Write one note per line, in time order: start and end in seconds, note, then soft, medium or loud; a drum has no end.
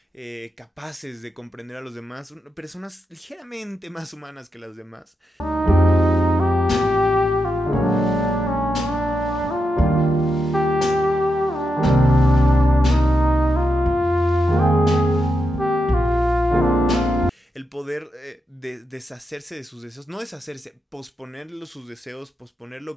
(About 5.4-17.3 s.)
5.40 5.63 D2 medium
5.40 5.67 G3 soft
5.40 5.66 A3 soft
5.40 5.67 B3 soft
5.40 6.42 D#4 medium
5.40 5.68 C#5 soft
5.40 5.70 F#5 medium
5.66 6.65 F2 medium
5.66 7.71 F3 medium
5.66 7.67 G#3 soft
5.66 7.72 C4 soft
5.66 7.72 D#4 soft
5.66 7.72 G4 medium
5.66 brush sweep soft
6.40 7.46 G4 medium
6.69 7.68 A1 medium
6.69 brush sweep soft
6.69 snare soft
6.69 hi-hat pedal medium
7.45 7.74 F4 medium
7.66 9.74 D3 soft
7.66 9.76 G#3 soft
7.72 9.40 A#1 medium
7.72 9.75 A#3 soft
7.72 7.84 C#4 medium
7.72 9.79 C#5 soft
7.72 brush sweep soft
7.77 9.80 F#3 soft
7.82 8.49 D4 medium
8.47 8.78 C#4 medium
8.75 brush sweep soft
8.75 snare soft
8.75 hi-hat pedal medium
8.82 9.52 D4 medium
9.44 muted upright bass stroke soft
9.51 10.13 F4 medium
9.77 11.79 D#2 medium
9.77 11.75 D#3 soft
9.77 11.78 G3 soft
9.77 11.80 A#3 soft
9.77 11.82 D4 soft
9.77 11.82 F4 soft
9.77 brush sweep soft
10.54 11.56 G4 medium
10.81 brush sweep soft
10.81 snare soft
10.81 hi-hat pedal medium
11.54 12.87 D4 medium
11.76 13.82 D#3 medium
11.76 13.83 G3 soft
11.82 13.82 C2 medium
11.82 13.85 A#3 soft
11.82 13.85 C4 medium
11.82 brush sweep soft
11.82 snare soft
11.87 13.87 D5 medium
12.84 12.93 D4 soft
12.84 brush sweep soft
12.84 snare soft
12.84 hi-hat pedal soft
12.91 13.58 D#4 medium
13.56 14.62 F4 medium
13.86 15.50 F2 medium
13.86 brush sweep soft
14.48 15.85 D#3 soft
14.48 15.86 G#3 soft
14.52 15.87 A#3 soft
14.52 15.89 C4 soft
14.59 15.22 G#4 medium
14.59 15.90 G5 soft
14.87 brush sweep soft
14.87 snare soft
14.87 hi-hat pedal medium
15.54 muted upright bass stroke soft
15.59 15.95 G4 medium
15.88 17.18 A#1 medium
15.88 brush sweep soft
15.94 16.63 F4 medium
16.51 17.29 D3 soft
16.51 17.29 G#3 soft
16.51 17.29 A#3 soft
16.55 17.29 C4 soft
16.55 17.29 F4 medium
16.62 16.96 D4 medium
16.89 brush sweep soft
16.89 snare soft
16.89 hi-hat pedal soft
16.94 17.29 F4 medium
17.22 17.29 F2 medium